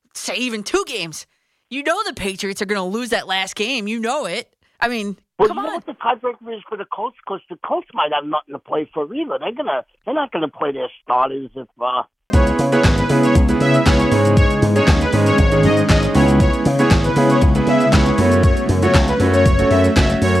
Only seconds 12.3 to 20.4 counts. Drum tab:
HH |xxoxxxoxxxoxxxox|xxoxxxoxxxoxxxox|xxoxxxoxxxoxxxox|xxoxxxoxxxoxxxox|
SH |xxxxxxxxxxxxxxxx|xxxxxxxxxxxxxxxx|xxxxxxxxxxxxxxxx|xxxxxxxxxxxxxxxx|
CP |----x-------x---|----x-------x---|----x-------x---|----x-------x---|
SD |----o-------o---|----o-------o---|----o-------o---|----o-------o---|
BD |o---o---o---o---|o---o---o---o---|o---o---o---o---|o---o---o---o---|